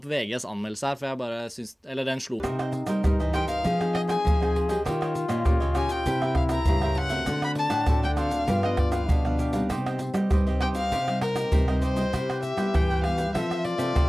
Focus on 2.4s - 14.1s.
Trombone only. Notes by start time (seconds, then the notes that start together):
2.44 D#4
3.65 G#4
4.85 F4
6.07 E4
7.27 D4
8.49 F4
9.09 D4
9.70 C4
12.13 G4
13.34 F4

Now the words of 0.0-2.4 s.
VGs anmeldelse her, for jeg bare syns Eller den slo